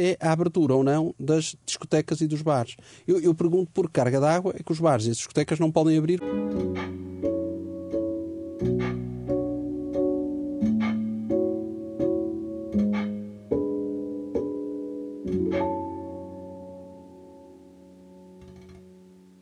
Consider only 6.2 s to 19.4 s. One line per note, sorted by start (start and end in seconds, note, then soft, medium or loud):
6.20 6.51 G#2 soft
6.20 6.32 G#3 soft
6.20 6.54 D4 soft
6.20 6.56 D4 soft
6.20 6.54 G#4 soft
6.20 6.57 G#4 soft
6.20 6.30 B4 soft
6.20 6.54 B4 soft
6.20 6.56 B4 soft
6.32 6.55 G#3 soft
6.55 7.21 F#2 soft
7.22 7.88 E4 soft
7.22 7.87 A4 soft
7.22 7.88 C#5 soft
7.92 8.56 E4 soft
7.92 8.56 A4 soft
7.92 8.56 C#5 soft
8.61 9.25 B1 soft
9.27 9.89 D4 soft
9.27 9.90 F#4 soft
9.27 9.90 C#5 soft
9.94 10.57 D4 soft
9.94 10.57 F#4 soft
9.94 10.57 C#5 soft
10.61 11.27 A2 soft
11.29 11.96 E4 soft
11.29 11.96 F#4 soft
11.29 11.96 C#5 soft
11.99 12.69 E4 soft
11.99 12.69 F#4 soft
11.99 12.69 C#5 soft
12.74 13.48 G#2 soft
13.51 14.31 D4 soft
13.51 14.31 G#4 soft
13.51 14.31 B4 soft
14.34 15.22 D4 soft
14.34 15.22 G#4 soft
14.34 15.22 B4 soft
15.25 18.35 F#2 soft
15.32 18.43 F#3 soft
15.39 18.50 E4 soft
15.46 18.56 A4 soft
15.53 18.64 C#5 soft
15.60 18.71 A5 soft